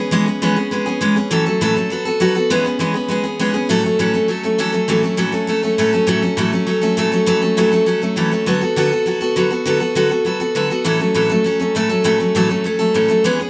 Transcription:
Already playing: C#4 G#4
0.00 B3
0.11 E3 G#3 B3 C#4 G#4
0.26 B3 C#4 G#4
0.42 E3 G#3 B3 C#4 G#4
0.56 B3 C#4 G#4
0.71 G#3 B3 C#4 G#4
0.86 B3 C#4 G#4
1.01 E3 G#3 B3 C#4 G#4
1.16 B3 C#4 G#4
1.31 A2 E3 F#3 A3 C#4 A4
1.46 F#3 A3 C#4 A4
1.61 A2 E3 F#3 A3 C#4 A4
1.76 F#3 A3 C#4 A4
1.90 F#3 B3 F#4 A4
2.05 B3 F#4 A4
2.20 D3 F#3 B3 F#4 A4
2.35 B3 F#4 A4
2.50 E3 G#3 B3 C#4 G#4
2.64 B3 C#4 G#4
2.79 E3 G#3 B3 C#4 G#4
2.94 B3 C#4 G#4
3.08 G#3 B3 C#4 G#4
3.24 B3 C#4 G#4
3.39 E3 G#3 B3 C#4 G#4
3.54 B3 C#4 G#4
3.69 A2 E3 F#3 A3 C#4 A4
3.84 F#3 A3 C#4 A4
3.99 A2 E3 F#3 A3 C#4 A4
4.14 F#3 A3 C#4 A4
4.28 F#3 A3 C#4 A4
4.43 F#3 A3 C#4 A4
4.58 A2 E3 F#3 A3 C#4 A4
4.72 F#3 A3 C#4 A4
4.88 A2 E3 F#3 A3 C#4 A4
5.03 F#3 A3 C#4 A4
5.17 A2 E3 F#3 A3 C#4 A4
5.32 F#3 A3 C#4 A4
5.47 F#3 A3 C#4 A4
5.63 F#3 A3 C#4 A4
5.78 A2 E3 F#3 A3 C#4 A4
5.93 F#3 A3 C#4 A4
6.07 A2 E3 F#3 A3 C#4 A4
6.22 F#3 A3 C#4 A4
6.37 A2 E3 F#3 A3 C#4 A4
6.52 F#3 A3 C#4 A4
6.67 F#3 A3 C#4 A4
6.81 F#3 A3 C#4 A4
6.97 A2 E3 F#3 A3 C#4 A4
7.12 F#3 A3 C#4 A4
7.26 A2 E3 F#3 A3 C#4 A4
7.41 F#3 A3 C#4 A4
7.57 A2 E3 F#3 A3 C#4 A4
7.71 F#3 A3 C#4 A4
7.86 F#3 A3 C#4 A4
8.02 F#3 A3 C#4 A4
8.16 A2 E3 F#3 A3 C#4 A4
8.31 F#3 A3 C#4 A4
8.46 D3 F#3 B3 F#4 A4
8.61 B3 F#4 A4
8.76 D3 F#3 B3 F#4 A4
8.91 B3 F#4 A4
9.06 F#3 B3 F#4 A4
9.21 B3 F#4 A4
9.36 D3 F#3 B3 F#4 A4
9.50 B3 F#4 A4
9.66 D3 F#3 B3 F#4 A4
9.80 B3 F#4 A4
9.95 D3 F#3 B3 F#4 A4
10.09 B3 F#4 A4
10.25 F#3 B3 F#4 A4
10.40 B3 F#4 A4
10.55 D3 F#3 B3 F#4 A4
10.70 B3 F#4 A4
10.84 A2 E3 F#3 A3 C#4 A4
10.99 F#3 A3 C#4 A4
11.14 A2 E3 F#3 A3 C#4 A4
11.29 F#3 A3 C#4 A4
11.44 F#3 A3 C#4 A4
11.60 F#3 A3 C#4 A4
11.75 A2 E3 F#3 A3 C#4 A4
11.89 F#3 A3 C#4 A4
12.04 A2 E3 F#3 A3 C#4 A4
12.20 F#3 A3 C#4 A4
12.35 A2 E3 F#3 A3 C#4 A4
12.49 F#3 A3 C#4 A4
12.64 F#3 A3 C#4 A4
12.79 F#3 A3 C#4 A4
12.94 A2 E3 F#3 A3 C#4 A4
13.08 F#3 A3 C#4 A4
13.24 E3 G#3 B3 C#4 G#4
13.39 B3 C#4 G#4

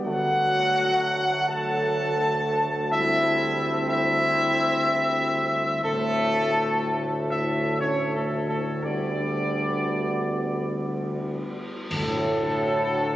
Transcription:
0.04 D2 F#3 A3 F#4 F#5
1.48 A4 A5
2.92 G3 C4 E4 E5
3.89 E4 E5
5.84 D2 A2 A3 A4
7.30 E4 E5
7.80 C#4 C#5
8.14 A3 A4
8.48 A3 A4
8.83 G3 B3 D4 D5
11.91 D2 A2 F#3 D4 A4, concert bass drum, crash

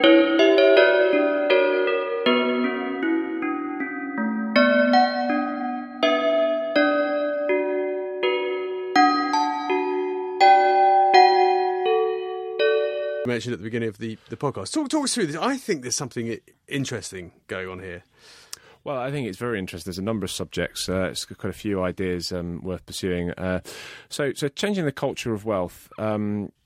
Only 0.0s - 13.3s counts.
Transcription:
0.04 E4 B4 C#5
0.39 G4 E5
0.58 C#5
0.77 F#4 B4 D5
1.13 D4
1.50 F#4 A#4 C#5
1.87 A#4
2.26 B3 F#4 B4
2.64 C#4
3.03 E4
3.42 D4
3.80 C#4
4.18 A3
4.56 B3 D5
4.93 F#5
5.30 D4
6.03 D4 B4 E5
6.76 D4 D5
7.49 F#4
8.23 F#4 B4
8.96 D4 F#5
9.33 A5
9.70 F#4
10.41 F#4 D5 G5
11.14 F#4 F#5
11.86 A4
12.60 A4 D5

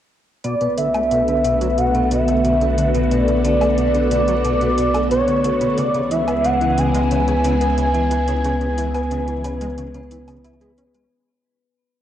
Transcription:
0.44 B1 B2 D3 A3 B3 F#4 A4 D5, closed hi-hat
0.61 B2 B4, closed hi-hat
0.78 D3 E5, closed hi-hat
0.94 A3 B3, closed hi-hat, low woodblock
1.11 B2 B4, closed hi-hat
1.28 D3, closed hi-hat
1.44 B2 B3, closed hi-hat
1.61 F#3 B4, closed hi-hat
1.78 B2 F#5, closed hi-hat
1.94 B2 B3, closed hi-hat
2.11 B2 B4 E5, closed hi-hat
2.28 A3, closed hi-hat
2.44 B2 B3, closed hi-hat
2.61 D3 B4, closed hi-hat
2.78 D3, closed hi-hat
2.94 B2 B3, closed hi-hat
3.11 B2 B4 D5, closed hi-hat
3.28 B2, closed hi-hat
3.44 D3 B3, closed hi-hat
3.61 A3 B4, closed hi-hat, low woodblock
3.78 B2, closed hi-hat
3.94 D3 B3, closed hi-hat
4.11 B2 B4 D5, closed hi-hat
4.28 F#3, closed hi-hat
4.44 B2 B3, closed hi-hat
4.61 B2 B4, closed hi-hat
4.78 B2, closed hi-hat
4.94 A3 B3, closed hi-hat, low woodblock
5.11 B2 B4 C#5, closed hi-hat
5.28 D3, closed hi-hat
5.44 D3 B3, closed hi-hat
5.61 B2 B4, closed hi-hat
5.78 C#2 C#3 E3 G#3 E4 G#4 D5, closed hi-hat
5.94 C#3 B3, closed hi-hat
6.11 E3 B4 E5, closed hi-hat
6.28 B3, closed hi-hat, low woodblock
6.44 C#3 B3 F#5, closed hi-hat
6.61 E3 B4, closed hi-hat
6.78 C#3 G#5, closed hi-hat
6.94 G#3 B3, closed hi-hat
7.11 C#3 B4, closed hi-hat
7.28 C#3, closed hi-hat
7.44 C#3 B3, closed hi-hat
7.61 B3 B4, closed hi-hat
7.78 C#3, closed hi-hat
7.94 E3 B3, closed hi-hat
8.11 E3 B4, closed hi-hat
8.28 C#3, closed hi-hat
8.44 C#3 B3, closed hi-hat
8.61 C#3 B4, closed hi-hat
8.78 E3, closed hi-hat
8.94 B3, closed hi-hat, low woodblock
9.11 C#3 B4, closed hi-hat
9.28 E3, closed hi-hat
9.44 C#3 B3, closed hi-hat, low woodblock
9.61 G#3 B4, closed hi-hat
9.78 C#3, closed hi-hat
9.94 C#3 B3, closed hi-hat
10.11 E3 B4, closed hi-hat
10.28 C#3, closed hi-hat, low woodblock
10.44 B3 E4, closed hi-hat
10.61 G#3 B4, closed hi-hat
10.78 C#4, closed hi-hat
10.94 G#3 B3, closed hi-hat

